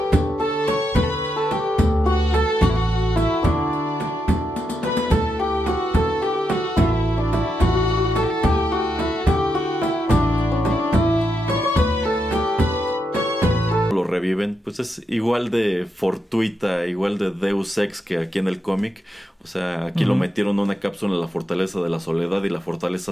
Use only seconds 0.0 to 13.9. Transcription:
Already playing: violin G4, santur G4 A4 B4 C#5, violin section G5
0.12 upright bass D3, riq, frame drum, tombak dum
0.39 violin A4, santur A4, violin section A5, riq
0.67 santur C#5, violin C#5, violin section C#6, riq, tombak tek, frame drum
0.95 upright bass D3, santur B4, violin B4, violin section B5, riq, tombak dum, frame drum
1.02 violin A4
1.10 violin B4
1.24 riq
1.36 santur A4, violin section A5
1.50 violin G4, santur G4, violin section G5, riq, tombak tek, frame drum
1.78 upright bass D2, riq, frame drum, tombak dum
2.06 santur F#4, violin F#4, violin section F#5, riq
2.33 santur A4, violin A4, violin section A5, riq, tombak tek, frame drum
2.61 upright bass A1, violin F#4, santur F#4, violin section F#5, riq, tombak dum, frame drum
2.69 violin E4
2.76 violin F#4
3.16 santur E4, violin E4, violin section E5, riq, frame drum
3.43 upright bass D3, santur D4, violin D4, violin section D5, riq, frame drum, tombak dum
3.73 riq
4.00 riq, tombak tek, frame drum
4.28 upright bass D3, riq, frame drum, tombak dum
4.56 riq, tombak tek
4.69 riq, tombak ka
4.83 violin B4, santur B4, violin section B5, riq, tombak tek, frame drum
4.97 riq, tombak ka
5.10 upright bass D2, violin A4, santur A4, violin section A5, riq, tombak dum, frame drum
5.39 violin G4, santur G4, violin section G5, tombak ka
5.66 violin F#4, santur F#4, violin section F#5, riq, tombak tek, frame drum
5.94 upright bass D3, santur A4, violin A4, violin section A5, riq, tombak dum, frame drum
6.22 santur G4, violin G4, violin section G5, riq, tombak ka
6.49 santur F#4, violin F#4, violin section F#5, riq, tombak tek, frame drum
6.76 upright bass A1, santur E4, violin E4, violin section E5, riq, frame drum, tombak dum
7.06 tombak ka
7.18 santur D4, violin D4, violin section D5
7.33 santur E4, violin E4, riq, frame drum
7.60 upright bass A1, santur F#4, violin F#4, violin section F#5, riq, frame drum, tombak dum
7.69 santur F#4
7.75 santur F#4
7.83 santur F#4
7.88 santur F#4, riq, tombak ka
7.97 santur F#4
8.05 santur F#4
8.16 violin A4, santur A4, violin section A5, riq, tombak tek, frame drum
8.23 violin G4
8.30 violin A4
8.43 upright bass D2, santur G4, violin G4, violin section G5, riq, frame drum, tombak dum
8.71 violin F#4, santur F#4, tombak ka
8.98 santur E4, violin section E5, riq, tombak tek, frame drum
9.20 violin section A5
9.26 upright bass D3, violin G4, santur G4, violin section G5, riq, frame drum, tombak dum
9.54 violin F#4, santur F#4, riq, tombak ka
9.81 santur E4, violin E4, riq, tombak tek, frame drum
10.09 upright bass A1, violin D4, santur D4, violin section D5, riq, frame drum, tombak dum
10.38 riq
10.52 santur C#4
10.65 santur D4, violin D4, violin section D5, riq, tombak tek, frame drum
10.72 violin E4
10.79 violin D4
10.92 upright bass A1, violin E4, santur E4, violin section E5, riq, frame drum, tombak dum
11.21 riq, tombak ka
11.48 violin C#5, santur C#5, violin section C#6, riq, tombak tek, frame drum
11.56 santur D5
11.63 violin C#5, santur C#5
11.76 upright bass D2, violin B4, santur B4, violin section B5, riq, tombak dum, frame drum
12.04 violin A4, santur A4, violin section A5, tombak ka
12.31 santur G4, violin G4, violin section G5, riq, tombak tek, frame drum
12.58 upright bass D3, violin B4, santur B4, violin section B5, riq, frame drum, tombak dum
12.87 riq, tombak ka
13.14 violin C#5, santur C#5, violin section C#6, riq, tombak tek, frame drum
13.41 upright bass A1, violin B4, santur B4, violin section B5, riq, frame drum, tombak dum
13.63 violin B4
13.69 violin A4, santur A4, violin section A5, tombak ka

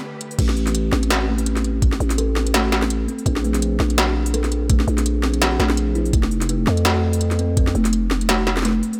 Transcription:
Already playing: cello section D3 A3 G4 B4
0.21 closed hi-hat
0.31 open hi-hat
0.39 808-style bass A1, kalimba A3, kick, closed hi-hat, crash
0.49 snare
0.57 open hi-hat
0.67 snare, open hi-hat
0.75 closed hi-hat
0.92 808-style bass A1, kalimba C4, snare
1.03 closed hi-hat
1.10 kalimba C4, snare, closed hi-hat
1.28 kalimba A3
1.38 open hi-hat
1.46 closed hi-hat
1.57 snare, open hi-hat
1.64 closed hi-hat
1.82 kick, closed hi-hat
1.92 snare
2.00 808-style bass A1, open hi-hat
2.10 snare, open hi-hat
2.18 kalimba A4, closed hi-hat
2.36 snare
2.47 closed hi-hat
2.54 kalimba A3, snare, closed hi-hat
2.72 snare
2.82 snare
2.90 closed hi-hat
3.08 kalimba C4, open hi-hat
3.19 open hi-hat
3.26 808-style bass A#1, kalimba C4, kick, closed hi-hat
3.36 snare
3.44 kalimba A3, open hi-hat
3.54 snare, open hi-hat
3.62 closed hi-hat
3.80 808-style bass A#1, snare
3.90 closed hi-hat
3.98 snare, closed hi-hat
4.26 open hi-hat
4.34 kalimba A4, closed hi-hat
4.44 snare, open hi-hat
4.52 closed hi-hat
4.70 kalimba A3, kick, closed hi-hat
4.80 snare
4.88 808-style bass A#1, open hi-hat
4.98 snare, open hi-hat
5.06 closed hi-hat
5.23 kalimba C4, snare
5.34 closed hi-hat
5.41 kalimba C4, snare, closed hi-hat
5.60 808-style bass A#1, kalimba A3, snare
5.70 snare
5.77 closed hi-hat
5.95 kalimba E4, open hi-hat
6.05 open hi-hat
6.13 808-style bass F1, kick, closed hi-hat
6.23 snare
6.31 open hi-hat
6.41 snare, open hi-hat
6.49 kalimba A3, closed hi-hat
6.67 808-style bass F2, snare
6.77 closed hi-hat
6.85 kalimba A3, snare, closed hi-hat
7.13 open hi-hat
7.21 closed hi-hat
7.31 snare, open hi-hat
7.39 kalimba C4, closed hi-hat
7.57 kalimba C4, kick, closed hi-hat
7.67 snare
7.75 808-style bass F1, kalimba A3, open hi-hat
7.85 snare, open hi-hat
7.93 closed hi-hat
8.11 snare
8.21 closed hi-hat
8.29 snare, closed hi-hat
8.47 snare
8.57 snare
8.59 snare
8.62 kalimba A3, snare
8.65 snare, closed hi-hat
8.68 snare
8.71 snare
8.83 open hi-hat
8.93 open hi-hat

